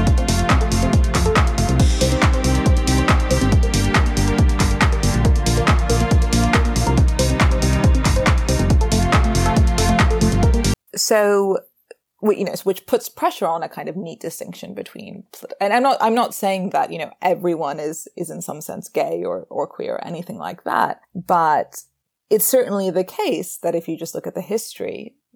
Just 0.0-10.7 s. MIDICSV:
0, 0, Header, 1, 5, 480
1, 0, Start_track
1, 0, Tempo, 431655
1, 77, Time_signature, 4, 2, 24, 8
1, 11940, End_track
2, 0, Start_track
2, 0, Title_t, "Synth arpeggio sound"
2, 0, Program_c, 0, 84
2, 197, Note_on_c, 0, 60, 75
2, 273, Note_off_c, 0, 60, 0
2, 317, Note_on_c, 0, 57, 75
2, 393, Note_off_c, 0, 57, 0
2, 557, Note_on_c, 0, 60, 82
2, 633, Note_off_c, 0, 60, 0
2, 677, Note_on_c, 0, 57, 74
2, 753, Note_off_c, 0, 57, 0
2, 918, Note_on_c, 0, 60, 76
2, 993, Note_off_c, 0, 60, 0
2, 1037, Note_on_c, 0, 57, 85
2, 1113, Note_off_c, 0, 57, 0
2, 1278, Note_on_c, 0, 69, 75
2, 1354, Note_off_c, 0, 69, 0
2, 1397, Note_on_c, 0, 69, 103
2, 1511, Note_off_c, 0, 69, 0
2, 1638, Note_on_c, 0, 65, 73
2, 1713, Note_off_c, 0, 65, 0
2, 1757, Note_on_c, 0, 77, 77
2, 1803, Note_off_c, 0, 77, 0
2, 1997, Note_on_c, 0, 60, 83
2, 2073, Note_off_c, 0, 60, 0
2, 2237, Note_on_c, 0, 72, 73
2, 2313, Note_off_c, 0, 72, 0
2, 2357, Note_on_c, 0, 60, 76
2, 2433, Note_off_c, 0, 60, 0
2, 2598, Note_on_c, 0, 72, 75
2, 2674, Note_off_c, 0, 72, 0
2, 2718, Note_on_c, 0, 60, 71
2, 2794, Note_off_c, 0, 60, 0
2, 2958, Note_on_c, 0, 72, 82
2, 3034, Note_off_c, 0, 72, 0
2, 3078, Note_on_c, 0, 60, 75
2, 3154, Note_off_c, 0, 60, 0
2, 3318, Note_on_c, 0, 72, 76
2, 3394, Note_off_c, 0, 72, 0
2, 3438, Note_on_c, 0, 60, 84
2, 3513, Note_off_c, 0, 60, 0
2, 3678, Note_on_c, 0, 72, 77
2, 3754, Note_off_c, 0, 72, 0
2, 3798, Note_on_c, 0, 60, 75
2, 3874, Note_off_c, 0, 60, 0
2, 4038, Note_on_c, 0, 70, 78
2, 4114, Note_off_c, 0, 70, 0
2, 4158, Note_on_c, 0, 58, 74
2, 4233, Note_off_c, 0, 58, 0
2, 4397, Note_on_c, 0, 70, 80
2, 4473, Note_off_c, 0, 70, 0
2, 4518, Note_on_c, 0, 58, 76
2, 4594, Note_off_c, 0, 58, 0
2, 4757, Note_on_c, 0, 70, 76
2, 4833, Note_off_c, 0, 70, 0
2, 4877, Note_on_c, 0, 58, 83
2, 4953, Note_off_c, 0, 58, 0
2, 5117, Note_on_c, 0, 70, 75
2, 5193, Note_off_c, 0, 70, 0
2, 5236, Note_on_c, 0, 58, 76
2, 5313, Note_off_c, 0, 58, 0
2, 5476, Note_on_c, 0, 70, 75
2, 5553, Note_off_c, 0, 70, 0
2, 5597, Note_on_c, 0, 58, 78
2, 5673, Note_off_c, 0, 58, 0
2, 5837, Note_on_c, 0, 70, 81
2, 5913, Note_off_c, 0, 70, 0
2, 5957, Note_on_c, 0, 58, 77
2, 6033, Note_off_c, 0, 58, 0
2, 6197, Note_on_c, 0, 70, 75
2, 6273, Note_off_c, 0, 70, 0
2, 6316, Note_on_c, 0, 58, 80
2, 6393, Note_off_c, 0, 58, 0
2, 6557, Note_on_c, 0, 70, 74
2, 6633, Note_off_c, 0, 70, 0
2, 6676, Note_on_c, 0, 58, 77
2, 6753, Note_off_c, 0, 58, 0
2, 6917, Note_on_c, 0, 70, 74
2, 6993, Note_off_c, 0, 70, 0
2, 7037, Note_on_c, 0, 58, 75
2, 7113, Note_off_c, 0, 58, 0
2, 7276, Note_on_c, 0, 70, 84
2, 7353, Note_off_c, 0, 70, 0
2, 7396, Note_on_c, 0, 58, 77
2, 7473, Note_off_c, 0, 58, 0
2, 7636, Note_on_c, 0, 70, 75
2, 7713, Note_off_c, 0, 70, 0
2, 7756, Note_on_c, 0, 60, 83
2, 7833, Note_off_c, 0, 60, 0
2, 7995, Note_on_c, 0, 72, 76
2, 8072, Note_off_c, 0, 72, 0
2, 8115, Note_on_c, 0, 60, 76
2, 8192, Note_off_c, 0, 60, 0
2, 8355, Note_on_c, 0, 72, 76
2, 8432, Note_off_c, 0, 72, 0
2, 8474, Note_on_c, 0, 60, 74
2, 8552, Note_off_c, 0, 60, 0
2, 8715, Note_on_c, 0, 72, 82
2, 8792, Note_off_c, 0, 72, 0
2, 8836, Note_on_c, 0, 60, 73
2, 8913, Note_off_c, 0, 60, 0
2, 9075, Note_on_c, 0, 72, 77
2, 9152, Note_off_c, 0, 72, 0
2, 9197, Note_on_c, 0, 60, 83
2, 9242, Note_off_c, 0, 60, 0
2, 9435, Note_on_c, 0, 60, 77
2, 9512, Note_off_c, 0, 60, 0
2, 9556, Note_on_c, 0, 60, 76
2, 9602, Note_off_c, 0, 60, 0
2, 9797, Note_on_c, 0, 69, 76
2, 9873, Note_off_c, 0, 69, 0
2, 9916, Note_on_c, 0, 57, 77
2, 9993, Note_off_c, 0, 57, 0
2, 10156, Note_on_c, 0, 69, 84
2, 10233, Note_off_c, 0, 69, 0
2, 10277, Note_on_c, 0, 57, 75
2, 10353, Note_off_c, 0, 57, 0
2, 10517, Note_on_c, 0, 69, 76
2, 10593, Note_off_c, 0, 69, 0
2, 10637, Note_on_c, 0, 57, 82
2, 10713, Note_off_c, 0, 57, 0
2, 10877, Note_on_c, 0, 69, 78
2, 10953, Note_off_c, 0, 69, 0
2, 10997, Note_on_c, 0, 57, 76
2, 11073, Note_off_c, 0, 57, 0
2, 11236, Note_on_c, 0, 69, 77
2, 11313, Note_off_c, 0, 69, 0
2, 11357, Note_on_c, 0, 57, 78
2, 11433, Note_off_c, 0, 57, 0
2, 11597, Note_on_c, 0, 70, 83
2, 11673, Note_off_c, 0, 70, 0
2, 11717, Note_on_c, 0, 58, 76
2, 11793, Note_off_c, 0, 58, 0
2, 11940, End_track
3, 0, Start_track
3, 0, Title_t, "String section"
3, 0, Program_c, 1, 48
3, 0, Note_on_c, 1, 57, 69
3, 0, Note_on_c, 1, 65, 82
3, 76, Note_on_c, 1, 53, 70
3, 77, Note_on_c, 1, 48, 73
3, 1960, Note_off_c, 1, 57, 0
3, 1960, Note_off_c, 1, 65, 0
3, 1977, Note_off_c, 1, 53, 0
3, 1978, Note_off_c, 1, 48, 0
3, 1996, Note_on_c, 1, 51, 76
3, 1996, Note_on_c, 1, 60, 67
3, 1996, Note_on_c, 1, 67, 82
3, 1997, Note_on_c, 1, 55, 69
3, 3897, Note_off_c, 1, 51, 0
3, 3897, Note_off_c, 1, 60, 0
3, 3917, Note_on_c, 1, 50, 75
3, 3917, Note_on_c, 1, 58, 69
3, 5798, Note_off_c, 1, 55, 0
3, 5798, Note_off_c, 1, 67, 0
3, 5818, Note_off_c, 1, 58, 0
3, 5835, Note_on_c, 1, 53, 68
3, 5835, Note_on_c, 1, 65, 86
3, 5836, Note_on_c, 1, 58, 71
3, 7718, Note_off_c, 1, 50, 0
3, 7737, Note_off_c, 1, 53, 0
3, 7737, Note_off_c, 1, 58, 0
3, 7737, Note_off_c, 1, 65, 0
3, 7755, Note_on_c, 1, 48, 75
3, 7756, Note_on_c, 1, 51, 69
3, 7757, Note_on_c, 1, 55, 70
3, 7757, Note_on_c, 1, 63, 85
3, 9657, Note_off_c, 1, 48, 0
3, 9657, Note_off_c, 1, 51, 0
3, 9657, Note_off_c, 1, 55, 0
3, 9658, Note_off_c, 1, 63, 0
3, 9674, Note_on_c, 1, 48, 76
3, 9675, Note_on_c, 1, 53, 70
3, 9675, Note_on_c, 1, 57, 69
3, 9675, Note_on_c, 1, 65, 83
3, 11576, Note_off_c, 1, 48, 0
3, 11576, Note_off_c, 1, 57, 0
3, 11576, Note_off_c, 1, 65, 0
3, 11577, Note_off_c, 1, 53, 0
3, 11596, Note_on_c, 1, 58, 68
3, 11597, Note_on_c, 1, 50, 76
3, 11597, Note_on_c, 1, 55, 70
3, 11597, Note_on_c, 1, 67, 82
3, 11940, Note_off_c, 1, 50, 0
3, 11940, Note_off_c, 1, 55, 0
3, 11940, Note_off_c, 1, 58, 0
3, 11940, Note_off_c, 1, 67, 0
3, 11940, End_track
4, 0, Start_track
4, 0, Title_t, "FM bass"
4, 0, Program_c, 2, 39
4, 0, Note_on_c, 2, 29, 91
4, 115, Note_off_c, 2, 29, 0
4, 317, Note_on_c, 2, 29, 93
4, 475, Note_off_c, 2, 29, 0
4, 797, Note_on_c, 2, 29, 85
4, 955, Note_off_c, 2, 29, 0
4, 1276, Note_on_c, 2, 41, 94
4, 1435, Note_off_c, 2, 41, 0
4, 1756, Note_on_c, 2, 29, 91
4, 1835, Note_off_c, 2, 29, 0
4, 1876, Note_on_c, 2, 36, 97
4, 2034, Note_off_c, 2, 36, 0
4, 2236, Note_on_c, 2, 36, 94
4, 2395, Note_off_c, 2, 36, 0
4, 2716, Note_on_c, 2, 36, 84
4, 2874, Note_off_c, 2, 36, 0
4, 3195, Note_on_c, 2, 36, 85
4, 3354, Note_off_c, 2, 36, 0
4, 3676, Note_on_c, 2, 36, 91
4, 3755, Note_off_c, 2, 36, 0
4, 3795, Note_on_c, 2, 31, 91
4, 3954, Note_off_c, 2, 31, 0
4, 4156, Note_on_c, 2, 31, 93
4, 4315, Note_off_c, 2, 31, 0
4, 4636, Note_on_c, 2, 31, 84
4, 4795, Note_off_c, 2, 31, 0
4, 5116, Note_on_c, 2, 31, 85
4, 5275, Note_off_c, 2, 31, 0
4, 5595, Note_on_c, 2, 31, 92
4, 5675, Note_off_c, 2, 31, 0
4, 5715, Note_on_c, 2, 34, 90
4, 5874, Note_off_c, 2, 34, 0
4, 6076, Note_on_c, 2, 34, 96
4, 6235, Note_off_c, 2, 34, 0
4, 6555, Note_on_c, 2, 34, 86
4, 6714, Note_off_c, 2, 34, 0
4, 7035, Note_on_c, 2, 34, 85
4, 7194, Note_off_c, 2, 34, 0
4, 7515, Note_on_c, 2, 34, 93
4, 7595, Note_off_c, 2, 34, 0
4, 7635, Note_on_c, 2, 36, 90
4, 7794, Note_off_c, 2, 36, 0
4, 7995, Note_on_c, 2, 36, 95
4, 8154, Note_off_c, 2, 36, 0
4, 8475, Note_on_c, 2, 36, 83
4, 8634, Note_off_c, 2, 36, 0
4, 8956, Note_on_c, 2, 31, 99
4, 9115, Note_off_c, 2, 31, 0
4, 9435, Note_on_c, 2, 36, 91
4, 9515, Note_off_c, 2, 36, 0
4, 9556, Note_on_c, 2, 29, 98
4, 9714, Note_off_c, 2, 29, 0
4, 9916, Note_on_c, 2, 29, 98
4, 10075, Note_off_c, 2, 29, 0
4, 10396, Note_on_c, 2, 29, 84
4, 10555, Note_off_c, 2, 29, 0
4, 10877, Note_on_c, 2, 29, 86
4, 11035, Note_off_c, 2, 29, 0
4, 11357, Note_on_c, 2, 29, 90
4, 11436, Note_off_c, 2, 29, 0
4, 11476, Note_on_c, 2, 31, 92
4, 11635, Note_off_c, 2, 31, 0
4, 11837, Note_on_c, 2, 31, 97
4, 11940, Note_off_c, 2, 31, 0
4, 11940, End_track
5, 0, Start_track
5, 0, Title_t, "Drums"
5, 76, Note_on_c, 9, 36, 111
5, 76, Note_on_c, 9, 42, 80
5, 187, Note_off_c, 9, 36, 0
5, 188, Note_off_c, 9, 42, 0
5, 196, Note_on_c, 9, 42, 53
5, 307, Note_off_c, 9, 42, 0
5, 317, Note_on_c, 9, 46, 95
5, 428, Note_off_c, 9, 46, 0
5, 437, Note_on_c, 9, 42, 51
5, 548, Note_off_c, 9, 42, 0
5, 556, Note_on_c, 9, 36, 109
5, 556, Note_on_c, 9, 39, 115
5, 556, Note_on_c, 9, 42, 80
5, 667, Note_off_c, 9, 36, 0
5, 667, Note_off_c, 9, 39, 0
5, 667, Note_off_c, 9, 42, 0
5, 677, Note_on_c, 9, 42, 51
5, 788, Note_off_c, 9, 42, 0
5, 796, Note_on_c, 9, 46, 85
5, 908, Note_off_c, 9, 46, 0
5, 916, Note_on_c, 9, 42, 54
5, 1027, Note_off_c, 9, 42, 0
5, 1036, Note_on_c, 9, 36, 109
5, 1036, Note_on_c, 9, 42, 82
5, 1147, Note_off_c, 9, 36, 0
5, 1147, Note_off_c, 9, 42, 0
5, 1156, Note_on_c, 9, 42, 52
5, 1268, Note_off_c, 9, 42, 0
5, 1276, Note_on_c, 9, 36, 57
5, 1276, Note_on_c, 9, 39, 58
5, 1276, Note_on_c, 9, 46, 96
5, 1387, Note_off_c, 9, 36, 0
5, 1387, Note_off_c, 9, 39, 0
5, 1387, Note_off_c, 9, 46, 0
5, 1397, Note_on_c, 9, 42, 53
5, 1508, Note_off_c, 9, 42, 0
5, 1516, Note_on_c, 9, 36, 111
5, 1517, Note_on_c, 9, 39, 115
5, 1517, Note_on_c, 9, 42, 79
5, 1627, Note_off_c, 9, 36, 0
5, 1628, Note_off_c, 9, 39, 0
5, 1628, Note_off_c, 9, 42, 0
5, 1637, Note_on_c, 9, 42, 53
5, 1748, Note_off_c, 9, 42, 0
5, 1756, Note_on_c, 9, 46, 86
5, 1867, Note_off_c, 9, 46, 0
5, 1876, Note_on_c, 9, 42, 55
5, 1987, Note_off_c, 9, 42, 0
5, 1996, Note_on_c, 9, 36, 116
5, 1997, Note_on_c, 9, 42, 78
5, 1997, Note_on_c, 9, 49, 72
5, 2107, Note_off_c, 9, 36, 0
5, 2108, Note_off_c, 9, 42, 0
5, 2108, Note_off_c, 9, 49, 0
5, 2116, Note_on_c, 9, 42, 51
5, 2227, Note_off_c, 9, 42, 0
5, 2236, Note_on_c, 9, 46, 99
5, 2347, Note_off_c, 9, 46, 0
5, 2356, Note_on_c, 9, 42, 52
5, 2467, Note_off_c, 9, 42, 0
5, 2476, Note_on_c, 9, 36, 115
5, 2476, Note_on_c, 9, 39, 119
5, 2476, Note_on_c, 9, 42, 78
5, 2587, Note_off_c, 9, 36, 0
5, 2587, Note_off_c, 9, 39, 0
5, 2587, Note_off_c, 9, 42, 0
5, 2596, Note_on_c, 9, 42, 52
5, 2707, Note_off_c, 9, 42, 0
5, 2716, Note_on_c, 9, 46, 88
5, 2827, Note_off_c, 9, 46, 0
5, 2836, Note_on_c, 9, 42, 53
5, 2948, Note_off_c, 9, 42, 0
5, 2956, Note_on_c, 9, 36, 112
5, 2956, Note_on_c, 9, 42, 81
5, 3067, Note_off_c, 9, 36, 0
5, 3068, Note_off_c, 9, 42, 0
5, 3076, Note_on_c, 9, 42, 53
5, 3187, Note_off_c, 9, 42, 0
5, 3196, Note_on_c, 9, 46, 102
5, 3308, Note_off_c, 9, 46, 0
5, 3317, Note_on_c, 9, 42, 53
5, 3428, Note_off_c, 9, 42, 0
5, 3436, Note_on_c, 9, 36, 118
5, 3437, Note_on_c, 9, 39, 118
5, 3437, Note_on_c, 9, 42, 80
5, 3547, Note_off_c, 9, 36, 0
5, 3548, Note_off_c, 9, 39, 0
5, 3548, Note_off_c, 9, 42, 0
5, 3557, Note_on_c, 9, 42, 53
5, 3668, Note_off_c, 9, 42, 0
5, 3676, Note_on_c, 9, 46, 89
5, 3787, Note_off_c, 9, 46, 0
5, 3796, Note_on_c, 9, 42, 56
5, 3907, Note_off_c, 9, 42, 0
5, 3916, Note_on_c, 9, 36, 120
5, 3916, Note_on_c, 9, 42, 75
5, 4027, Note_off_c, 9, 36, 0
5, 4027, Note_off_c, 9, 42, 0
5, 4036, Note_on_c, 9, 42, 53
5, 4147, Note_off_c, 9, 42, 0
5, 4155, Note_on_c, 9, 46, 104
5, 4267, Note_off_c, 9, 46, 0
5, 4276, Note_on_c, 9, 42, 51
5, 4387, Note_off_c, 9, 42, 0
5, 4396, Note_on_c, 9, 36, 119
5, 4396, Note_on_c, 9, 39, 119
5, 4396, Note_on_c, 9, 42, 78
5, 4507, Note_off_c, 9, 36, 0
5, 4507, Note_off_c, 9, 39, 0
5, 4507, Note_off_c, 9, 42, 0
5, 4516, Note_on_c, 9, 42, 52
5, 4627, Note_off_c, 9, 42, 0
5, 4636, Note_on_c, 9, 46, 92
5, 4747, Note_off_c, 9, 46, 0
5, 4756, Note_on_c, 9, 42, 52
5, 4867, Note_off_c, 9, 42, 0
5, 4876, Note_on_c, 9, 36, 122
5, 4876, Note_on_c, 9, 42, 79
5, 4987, Note_off_c, 9, 36, 0
5, 4987, Note_off_c, 9, 42, 0
5, 4996, Note_on_c, 9, 42, 52
5, 5107, Note_off_c, 9, 42, 0
5, 5116, Note_on_c, 9, 36, 61
5, 5116, Note_on_c, 9, 39, 60
5, 5116, Note_on_c, 9, 46, 106
5, 5227, Note_off_c, 9, 36, 0
5, 5227, Note_off_c, 9, 39, 0
5, 5227, Note_off_c, 9, 46, 0
5, 5236, Note_on_c, 9, 42, 50
5, 5347, Note_off_c, 9, 42, 0
5, 5355, Note_on_c, 9, 39, 118
5, 5355, Note_on_c, 9, 42, 76
5, 5356, Note_on_c, 9, 36, 121
5, 5467, Note_off_c, 9, 36, 0
5, 5467, Note_off_c, 9, 39, 0
5, 5467, Note_off_c, 9, 42, 0
5, 5476, Note_on_c, 9, 42, 52
5, 5587, Note_off_c, 9, 42, 0
5, 5596, Note_on_c, 9, 46, 96
5, 5707, Note_off_c, 9, 46, 0
5, 5716, Note_on_c, 9, 42, 54
5, 5827, Note_off_c, 9, 42, 0
5, 5836, Note_on_c, 9, 36, 124
5, 5836, Note_on_c, 9, 42, 75
5, 5947, Note_off_c, 9, 36, 0
5, 5947, Note_off_c, 9, 42, 0
5, 5956, Note_on_c, 9, 42, 51
5, 6067, Note_off_c, 9, 42, 0
5, 6076, Note_on_c, 9, 46, 106
5, 6187, Note_off_c, 9, 46, 0
5, 6196, Note_on_c, 9, 42, 48
5, 6307, Note_off_c, 9, 42, 0
5, 6316, Note_on_c, 9, 36, 123
5, 6316, Note_on_c, 9, 39, 118
5, 6316, Note_on_c, 9, 42, 73
5, 6427, Note_off_c, 9, 36, 0
5, 6427, Note_off_c, 9, 39, 0
5, 6427, Note_off_c, 9, 42, 0
5, 6436, Note_on_c, 9, 42, 48
5, 6547, Note_off_c, 9, 42, 0
5, 6556, Note_on_c, 9, 46, 91
5, 6667, Note_off_c, 9, 46, 0
5, 6676, Note_on_c, 9, 42, 50
5, 6787, Note_off_c, 9, 42, 0
5, 6795, Note_on_c, 9, 42, 77
5, 6796, Note_on_c, 9, 36, 119
5, 6907, Note_off_c, 9, 36, 0
5, 6907, Note_off_c, 9, 42, 0
5, 6915, Note_on_c, 9, 42, 51
5, 7027, Note_off_c, 9, 42, 0
5, 7035, Note_on_c, 9, 46, 106
5, 7146, Note_off_c, 9, 46, 0
5, 7156, Note_on_c, 9, 42, 51
5, 7267, Note_off_c, 9, 42, 0
5, 7276, Note_on_c, 9, 36, 123
5, 7276, Note_on_c, 9, 39, 120
5, 7276, Note_on_c, 9, 42, 74
5, 7387, Note_off_c, 9, 36, 0
5, 7387, Note_off_c, 9, 39, 0
5, 7387, Note_off_c, 9, 42, 0
5, 7395, Note_on_c, 9, 42, 51
5, 7507, Note_off_c, 9, 42, 0
5, 7516, Note_on_c, 9, 46, 94
5, 7627, Note_off_c, 9, 46, 0
5, 7636, Note_on_c, 9, 42, 52
5, 7747, Note_off_c, 9, 42, 0
5, 7756, Note_on_c, 9, 36, 122
5, 7756, Note_on_c, 9, 42, 72
5, 7867, Note_off_c, 9, 36, 0
5, 7867, Note_off_c, 9, 42, 0
5, 7876, Note_on_c, 9, 42, 49
5, 7987, Note_off_c, 9, 42, 0
5, 7996, Note_on_c, 9, 46, 104
5, 8107, Note_off_c, 9, 46, 0
5, 8116, Note_on_c, 9, 42, 47
5, 8227, Note_off_c, 9, 42, 0
5, 8236, Note_on_c, 9, 36, 121
5, 8236, Note_on_c, 9, 39, 114
5, 8236, Note_on_c, 9, 42, 74
5, 8347, Note_off_c, 9, 36, 0
5, 8347, Note_off_c, 9, 39, 0
5, 8347, Note_off_c, 9, 42, 0
5, 8356, Note_on_c, 9, 42, 50
5, 8467, Note_off_c, 9, 42, 0
5, 8475, Note_on_c, 9, 46, 92
5, 8586, Note_off_c, 9, 46, 0
5, 8596, Note_on_c, 9, 42, 48
5, 8707, Note_off_c, 9, 42, 0
5, 8716, Note_on_c, 9, 36, 123
5, 8716, Note_on_c, 9, 42, 73
5, 8827, Note_off_c, 9, 36, 0
5, 8827, Note_off_c, 9, 42, 0
5, 8836, Note_on_c, 9, 42, 50
5, 8947, Note_off_c, 9, 42, 0
5, 8956, Note_on_c, 9, 36, 62
5, 8956, Note_on_c, 9, 39, 58
5, 8956, Note_on_c, 9, 46, 106
5, 9067, Note_off_c, 9, 36, 0
5, 9067, Note_off_c, 9, 39, 0
5, 9067, Note_off_c, 9, 46, 0
5, 9075, Note_on_c, 9, 42, 50
5, 9187, Note_off_c, 9, 42, 0
5, 9195, Note_on_c, 9, 39, 116
5, 9195, Note_on_c, 9, 42, 72
5, 9196, Note_on_c, 9, 36, 119
5, 9307, Note_off_c, 9, 36, 0
5, 9307, Note_off_c, 9, 39, 0
5, 9307, Note_off_c, 9, 42, 0
5, 9316, Note_on_c, 9, 42, 49
5, 9427, Note_off_c, 9, 42, 0
5, 9436, Note_on_c, 9, 46, 95
5, 9547, Note_off_c, 9, 46, 0
5, 9556, Note_on_c, 9, 42, 50
5, 9667, Note_off_c, 9, 42, 0
5, 9676, Note_on_c, 9, 36, 115
5, 9676, Note_on_c, 9, 42, 72
5, 9787, Note_off_c, 9, 36, 0
5, 9787, Note_off_c, 9, 42, 0
5, 9796, Note_on_c, 9, 42, 50
5, 9907, Note_off_c, 9, 42, 0
5, 9916, Note_on_c, 9, 46, 100
5, 10027, Note_off_c, 9, 46, 0
5, 10037, Note_on_c, 9, 42, 48
5, 10148, Note_off_c, 9, 42, 0
5, 10156, Note_on_c, 9, 36, 115
5, 10156, Note_on_c, 9, 39, 111
5, 10156, Note_on_c, 9, 42, 73
5, 10267, Note_off_c, 9, 36, 0
5, 10268, Note_off_c, 9, 39, 0
5, 10268, Note_off_c, 9, 42, 0
5, 10277, Note_on_c, 9, 42, 48
5, 10388, Note_off_c, 9, 42, 0
5, 10397, Note_on_c, 9, 46, 89
5, 10508, Note_off_c, 9, 46, 0
5, 10516, Note_on_c, 9, 42, 50
5, 10627, Note_off_c, 9, 42, 0
5, 10636, Note_on_c, 9, 36, 113
5, 10636, Note_on_c, 9, 42, 76
5, 10747, Note_off_c, 9, 36, 0
5, 10748, Note_off_c, 9, 42, 0
5, 10756, Note_on_c, 9, 42, 50
5, 10867, Note_off_c, 9, 42, 0
5, 10876, Note_on_c, 9, 46, 101
5, 10988, Note_off_c, 9, 46, 0
5, 10997, Note_on_c, 9, 42, 50
5, 11108, Note_off_c, 9, 42, 0
5, 11116, Note_on_c, 9, 36, 115
5, 11117, Note_on_c, 9, 39, 109
5, 11117, Note_on_c, 9, 42, 72
5, 11227, Note_off_c, 9, 36, 0
5, 11228, Note_off_c, 9, 39, 0
5, 11228, Note_off_c, 9, 42, 0
5, 11237, Note_on_c, 9, 42, 50
5, 11348, Note_off_c, 9, 42, 0
5, 11357, Note_on_c, 9, 46, 90
5, 11468, Note_off_c, 9, 46, 0
5, 11477, Note_on_c, 9, 42, 52
5, 11588, Note_off_c, 9, 42, 0
5, 11596, Note_on_c, 9, 36, 113
5, 11597, Note_on_c, 9, 42, 75
5, 11707, Note_off_c, 9, 36, 0
5, 11708, Note_off_c, 9, 42, 0
5, 11717, Note_on_c, 9, 42, 51
5, 11828, Note_off_c, 9, 42, 0
5, 11837, Note_on_c, 9, 46, 97
5, 11940, Note_off_c, 9, 46, 0
5, 11940, End_track
0, 0, End_of_file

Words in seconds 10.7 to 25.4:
So, you know, which puts pressure on a kind of neat distinction between, and I'm not, I'm not saying that, you know, everyone is, is in some sense gay or, or queer or anything like that, but it's certainly the case that if you just look at the history